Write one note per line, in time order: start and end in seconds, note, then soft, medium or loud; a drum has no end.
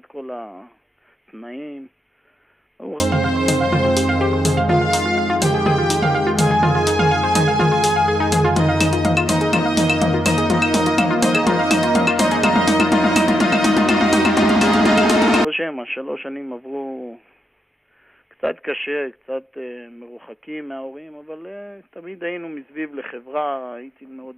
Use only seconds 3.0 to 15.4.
3.00 15.45 F2 medium
3.00 15.45 D#3 medium
3.00 8.55 G#3 medium
3.00 4.60 C4 loud
3.00 3.03 D#4 medium
3.00 4.60 C5 loud
3.12 3.16 F5 loud
3.12 mid tom soft
3.24 3.30 F5 medium
3.36 3.40 C5 medium
3.48 3.54 D#4 medium
3.48 open hi-hat loud
3.48 mid tom medium
3.61 3.64 F5 medium
3.72 3.78 F4 loud
3.72 mid tom medium
3.85 3.93 F4 medium
3.97 4.00 G4 medium
3.97 open hi-hat loud
4.09 4.12 F5 loud
4.21 4.27 G4 loud
4.33 4.36 C5 medium
4.45 4.51 G#4 medium
4.45 open hi-hat loud
4.45 mid tom medium
4.57 4.63 F5 loud
4.69 5.32 F4 loud
4.69 4.75 F4 loud
4.69 5.32 F5 loud
4.69 mid tom medium
4.81 4.87 F5 medium
4.93 4.97 D#4 medium
4.93 open hi-hat loud
5.06 5.11 F4 medium
5.18 5.23 F5 medium
5.30 5.36 F4 loud
5.42 6.29 G4 loud
5.42 5.45 C5 medium
5.42 6.29 G5 loud
5.42 open hi-hat loud
5.42 mid tom medium
5.54 5.63 G#4 medium
5.66 5.72 G#4 loud
5.66 mid tom medium
5.78 5.87 F4 medium
5.90 5.94 D#4 medium
5.90 open hi-hat loud
6.02 6.06 F5 loud
6.02 mid tom medium
6.15 6.20 F5 medium
6.27 6.30 F4 loud
6.39 8.47 G#4 loud
6.39 6.47 F5 medium
6.39 8.47 G#5 loud
6.39 open hi-hat loud
6.39 mid tom medium
6.51 6.59 G#4 medium
6.63 6.69 F4 loud
6.63 mid tom medium
6.75 6.84 F4 medium
6.87 6.91 D#4 medium
6.87 open hi-hat loud
6.99 7.03 F5 loud
6.99 mid tom medium
7.11 7.17 F5 medium
7.23 7.27 C5 medium
7.35 7.41 D#4 medium
7.35 open hi-hat loud
7.35 mid tom medium
7.48 7.51 F5 medium
7.60 7.65 F4 loud
7.60 mid tom medium
7.72 7.80 F4 medium
7.84 7.90 G#4 medium
7.84 open hi-hat loud
7.96 8.02 F5 medium
8.08 8.17 G#4 medium
8.20 8.29 D#4 loud
8.32 8.38 G#4 loud
8.32 open hi-hat loud
8.32 mid tom medium
8.44 8.50 F4 loud
8.56 15.45 A#3 medium
8.56 9.19 D#4 medium
8.56 8.62 F4 medium
8.56 9.19 D#5 loud
8.56 closed hi-hat soft
8.56 mid tom medium
8.56 riser medium
8.69 8.74 F5 medium
8.81 8.84 D#4 medium
8.81 open hi-hat loud
8.81 mid tom medium
8.81 claves medium
8.93 8.98 F4 medium
8.93 closed hi-hat soft
9.05 9.11 F5 medium
9.05 closed hi-hat soft
9.05 mid tom medium
9.17 9.23 F4 loud
9.17 claves medium
9.29 9.51 D#4 medium
9.29 9.32 C5 medium
9.29 9.51 D#5 medium
9.29 open hi-hat loud
9.29 mid tom medium
9.41 9.50 G#4 medium
9.41 closed hi-hat soft
9.53 10.16 D#4 medium
9.53 9.59 F4 loud
9.53 10.16 D#5 loud
9.53 closed hi-hat soft
9.53 mid tom medium
9.53 claves medium
9.65 9.71 F5 medium
9.77 9.81 D#4 medium
9.77 open hi-hat loud
9.77 mid tom medium
9.89 9.95 F4 medium
9.89 closed hi-hat soft
9.89 claves medium
10.01 10.07 F5 medium
10.01 closed hi-hat soft
10.01 mid tom medium
10.14 10.19 F4 medium
10.26 10.48 D#4 medium
10.26 10.29 C5 medium
10.26 10.48 D#5 medium
10.26 open hi-hat loud
10.26 mid tom medium
10.26 claves medium
10.38 10.46 G#4 medium
10.38 closed hi-hat soft
10.50 11.13 D#4 loud
10.50 10.56 F4 loud
10.50 11.13 D#5 loud
10.50 closed hi-hat soft
10.50 mid tom medium
10.62 10.68 F5 medium
10.62 claves medium
10.74 10.78 D#4 medium
10.74 open hi-hat loud
10.74 mid tom medium
10.86 10.92 F4 medium
10.86 closed hi-hat soft
10.98 11.04 F5 medium
10.98 closed hi-hat soft
10.98 mid tom medium
10.98 claves medium
11.11 11.16 F4 loud
11.22 11.45 D#4 loud
11.22 11.26 C5 medium
11.22 11.45 D#5 medium
11.22 open hi-hat loud
11.22 mid tom medium
11.35 11.43 G#4 medium
11.35 closed hi-hat soft
11.35 claves medium
11.47 12.10 D#4 loud
11.47 11.53 F4 loud
11.47 12.10 D#5 loud
11.47 closed hi-hat soft
11.47 mid tom medium
11.59 11.65 F5 medium
11.71 11.74 D#4 medium
11.71 open hi-hat loud
11.71 mid tom medium
11.71 claves medium
11.83 11.89 F4 medium
11.83 closed hi-hat soft
11.95 12.01 F5 medium
11.95 closed hi-hat soft
11.95 mid tom medium
12.07 12.13 F4 loud
12.07 claves medium
12.19 12.41 D#4 medium
12.19 12.23 C5 medium
12.19 12.42 D#5 medium
12.19 open hi-hat loud
12.19 mid tom medium
12.31 12.40 G#4 medium
12.31 closed hi-hat soft
12.43 12.90 D#4 loud
12.43 12.49 F4 loud
12.43 12.90 D#5 loud
12.43 closed hi-hat soft
12.43 mid tom medium
12.43 claves medium
12.56 12.61 F5 medium
12.56 mid tom medium
12.68 12.71 D#4 medium
12.68 open hi-hat loud
12.68 mid tom medium
12.80 12.86 F4 medium
12.80 closed hi-hat soft
12.80 mid tom medium
12.80 claves medium
12.92 13.38 D#4 loud
12.92 12.98 F4 loud
12.92 13.38 D#5 loud
12.92 closed hi-hat soft
12.92 mid tom loud
13.04 13.10 F5 medium
13.04 mid tom medium
13.16 13.20 D#4 medium
13.16 open hi-hat loud
13.16 mid tom loud
13.16 claves medium
13.28 13.34 F4 medium
13.28 closed hi-hat soft
13.28 mid tom medium
13.40 13.87 D#4 loud
13.40 13.46 F4 loud
13.40 13.87 D#5 loud
13.40 closed hi-hat soft
13.40 mid tom medium
13.52 13.58 F5 medium
13.52 mid tom medium
13.52 claves medium
13.64 13.68 D#4 medium
13.64 open hi-hat loud
13.64 mid tom loud
13.77 13.82 F4 medium
13.77 closed hi-hat soft
13.77 mid tom medium
13.89 13.94 F4 loud
13.89 14.35 D#5 loud
13.89 closed hi-hat soft
13.89 mid tom loud
13.89 claves medium
14.01 14.07 F5 medium
14.01 mid tom medium
14.13 14.16 D#4 medium
14.13 open hi-hat loud
14.13 mid tom loud
14.25 14.31 F4 medium
14.25 closed hi-hat soft
14.25 mid tom medium
14.25 claves medium
14.37 14.59 D#4 loud
14.37 14.43 F4 loud
14.37 14.59 D#5 loud
14.37 closed hi-hat soft
14.37 mid tom loud
14.43 mid tom medium
14.49 14.55 F5 medium
14.49 closed hi-hat soft
14.49 mid tom medium
14.55 mid tom medium
14.61 14.84 D#4 loud
14.61 14.67 F4 loud
14.61 14.83 D#5 loud
14.61 open hi-hat loud
14.61 mid tom loud
14.61 claves medium
14.67 mid tom medium
14.73 14.79 F5 medium
14.73 closed hi-hat soft
14.73 mid tom medium
14.79 mid tom medium
14.85 15.08 D#4 loud
14.85 14.91 F4 loud
14.85 15.08 D#5 loud
14.85 closed hi-hat soft
14.85 mid tom loud
14.91 mid tom loud
14.98 15.03 F5 medium
14.98 closed hi-hat soft
14.98 mid tom medium
14.98 claves medium
15.04 mid tom medium
15.10 15.32 D#4 loud
15.10 15.15 F4 loud
15.10 15.32 D#5 loud
15.10 open hi-hat loud
15.10 mid tom loud
15.16 mid tom medium
15.22 15.27 F5 medium
15.22 closed hi-hat soft
15.22 mid tom medium
15.28 mid tom medium
15.34 15.45 D#4 loud
15.34 15.40 F4 loud
15.34 15.45 D#5 loud
15.34 closed hi-hat soft
15.34 mid tom loud
15.34 claves medium
15.40 mid tom medium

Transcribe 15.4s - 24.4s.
השם, השלוש שנים עברו קצת קשה, קצת uh, מרוחקים מההורים, אבל uh, תמיד היינו מסביב לחברה, הייתי מאוד...